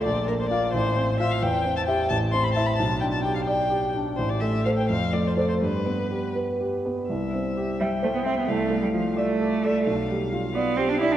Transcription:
X:1
M:6/8
L:1/16
Q:3/8=87
K:F
V:1 name="Violin"
d2 B c d2 c4 e f | [K:C] g3 a g2 a2 c' b a b | a2 g a g f g4 z2 | c d e2 f g f2 d c d c |
B6 z6 | e6 g6 | f6 e2 d2 e2 | f12 |]
V:2 name="Grand piano"
B,,,2 B,2 [Ff]2 A,,,2 C2 [Ff]2 | [K:C] E,,2 C2 [Ge]2 A,,,2 C2 [Ee]2 | B,,,2 D2 G2 d2 G2 D2 | A,,,2 A,2 [Ac]2 F,,2 A,2 [Ac]2 |
G,,2 B,2 G2 B2 G2 B,2 | C,,2 C2 G2 e2 c2 e2 | C,,2 A,2 F2 d2 A2 d2 | B,,,2 G,2 F2 d2 G2 d2 |]
V:3 name="Cello"
z12 | [K:C] z12 | z12 | z12 |
z12 | z6 G,2 A, B, C B, | A,3 G, F,2 A,6 | z6 B,2 C D E D |]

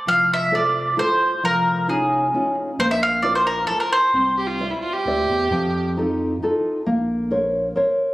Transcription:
X:1
M:3/4
L:1/16
Q:"Swing" 1/4=133
K:F
V:1 name="Mandolin"
f2 e2 d4 c4 | B4 _A6 z2 | c e f2 d c B2 A B c2- | c2 z8 z2 |
z12 | z12 |]
V:2 name="Nylon-string guitar"
F,4 [FAc]4 [FAc]4 | F,4 [_D_EF]4 [DEF]4 | B,4 [FBc]4 [FBc]4 | C4 [cde]4 [cde]4 |
F,4 [_EFA]4 [EFA]4 | B,4 [Bc_d]4 [Bcd]4 |]
V:3 name="Violin"
z12 | z12 | z12 | z2 G F2 E F G4- G- |
G3 z8 z | z12 |]
V:4 name="Sub bass" clef=bass
F,,,12 | F,,,12 | B,,,12 | C,,8 D,,2 E,,2 |
F,,12 | B,,,12 |]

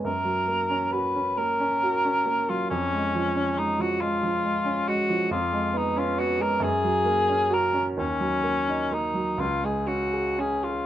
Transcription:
X:1
M:6/8
L:1/16
Q:3/8=45
K:F#
V:1 name="Cor anglais"
A4 B2 A4- A E | C4 D F E4 F2 | E2 D E F A G4 A2 | C4 D2 E G F2 G E |]
V:2 name="Grand piano"
F,, F, A, C F C A, C F C A, F, | E,, G, E, C G, E, G, E, G, C G, E, | E,, G, B, C B, G, F,, F, A, C F C | D,, F, A, D A, F, C,, G, C G C G |]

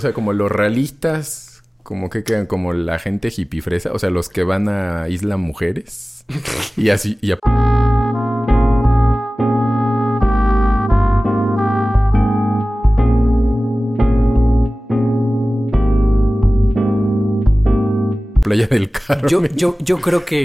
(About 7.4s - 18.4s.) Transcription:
X:1
M:4/4
L:1/16
Q:"Swing 16ths" 1/4=87
K:Bbdor
V:1 name="Muted trumpet"
A4 F2 F2 A3 A4- A | G4 F2 F2 G3 A4- A | z16 | z16 |]
V:2 name="Tine electric piano"
[B,,B,CDA]6 [B,,B,CDA]4 z [B,,B,CDA]4- [B,,B,CDA] | [A,,A,B,CG]6 [A,,A,B,CG]4 z [A,,A,B,Cg]3 z2 | [B,,B,CDA]6 [B,,B,CDA]4 z [B,,B,CDA]4- [B,,B,CDA] | [A,,A,B,CG]6 [A,,A,B,CG]4 z [A,,A,B,CG]3 z2 |]
V:3 name="Fingered electric bass" clef=bass
B,,,4 z2 A,,,2 B,,,2 z6 | A,,,4 G,,,2 z4 A,,,2 z3 A,,, | B,,,4 z2 A,,,2 B,,,2 z6 | A,,,4 G,,,2 z4 A,,,2 z3 A,,, |]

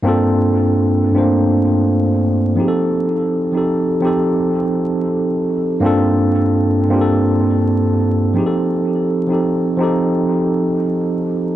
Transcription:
X:1
M:4/4
L:1/16
Q:"Swing 16ths" 1/4=83
K:Gm
V:1 name="Tine electric piano"
[G,,B,CDFA]4- [G,,B,CDFA] z [G,,A,B,CDFc]6 z2 [F,CEG_A=A]2- | [F,CEG_A=A]2 z [F,CEGA]2 z [F,CEGA]6 z4 | [G,,B,CDFA]4- [G,,B,CDFA] z [G,,B,CDFGA]6 z2 [F,CEG_A=A]2- | [F,CEG_A=A]2 z [F,CEGA]2 z [F,CEGA]6 z4 |]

